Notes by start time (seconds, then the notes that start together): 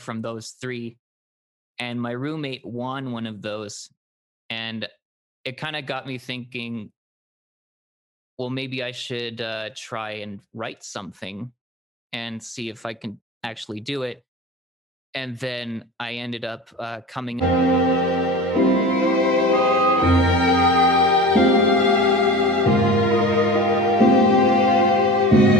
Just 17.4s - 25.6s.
Already playing: F2 C4 G4 A#4
18.55 G3 C4 E4 F4 C5
19.03 E4 G4
19.53 G4 G#4
20.00 F2 A#4 G5
20.48 G#4
20.92 G4
21.35 G#3 C4 F4 G#4 F5
22.66 G#2 F4 A#4
23.11 D#4 F4
23.54 F4 G4
24.00 G#3 C4 F4 G4 C5
24.45 F4
24.88 G4
25.31 G#2 G#3 C4 F#4 D#5